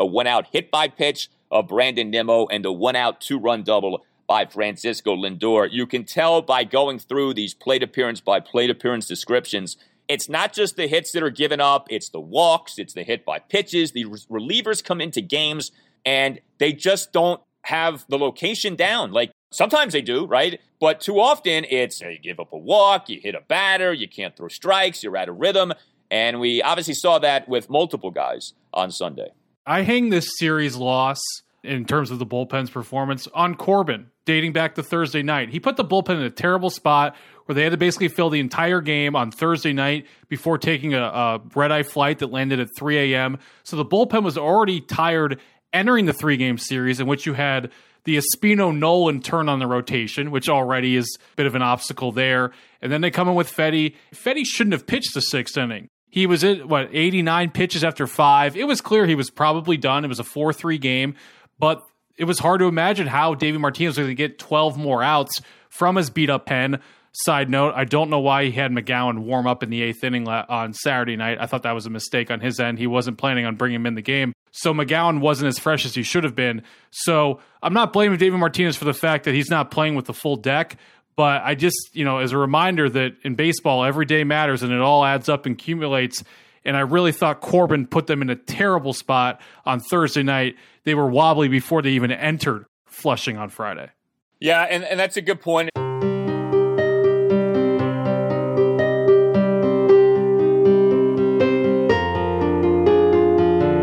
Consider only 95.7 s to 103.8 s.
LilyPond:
\new Staff \with { instrumentName = "Nylon-string guitar" } { \time 2/4 \key c \minor \tempo 4 = 60 << { r2 | r2 | g'4. c''8 | bes'4 aes'4 | } \\ { c16 g16 ees'16 g'16 ees''16 g'16 g16 c'16 | c16 g16 ees'16 g'16 ees''16 g'16 g16 c'16 | c16 g16 ees'16 g16 c'16 g16 c'16 g16 | f,16 f16 d'16 f'16 d'16 f'16 f16 d16 | } >> }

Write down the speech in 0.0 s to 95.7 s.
a one out hit by pitch of Brandon Nimmo, and a one out two run double by Francisco Lindor. You can tell by going through these plate appearance by plate appearance descriptions. It's not just the hits that are given up, it's the walks, it's the hit by pitches. The relievers come into games and they just don't have the location down. Like Sometimes they do, right? But too often it's you give up a walk, you hit a batter, you can't throw strikes, you're out of rhythm. And we obviously saw that with multiple guys on Sunday. I hang this series loss in terms of the bullpen's performance on Corbin, dating back to Thursday night. He put the bullpen in a terrible spot where they had to basically fill the entire game on Thursday night before taking a, a red eye flight that landed at 3 a.m. So the bullpen was already tired entering the three game series in which you had the Espino Nolin turn on the rotation, which already is a bit of an obstacle there. And then they come in with Fedde. Fedde shouldn't have pitched the sixth inning. He was at what 89 pitches after five. It was clear he was probably done. It was a 4 3 game, but it was hard to imagine how David Martinez was going to get 12 more outs from his beat up pen. Side note, I don't know why he had McGowan warm up in the eighth inning on Saturday night. I thought that was a mistake on his end. He wasn't planning on bringing him in the game. So McGowan wasn't as fresh as he should have been. So I'm not blaming David Martinez for the fact that he's not playing with the full deck. But I just, you know, as a reminder that in baseball, every day matters and it all adds up and accumulates. And I really thought Corbin put them in a terrible spot on Thursday night. They were wobbly before they even entered Flushing on Friday. Yeah, and, and that's a good point.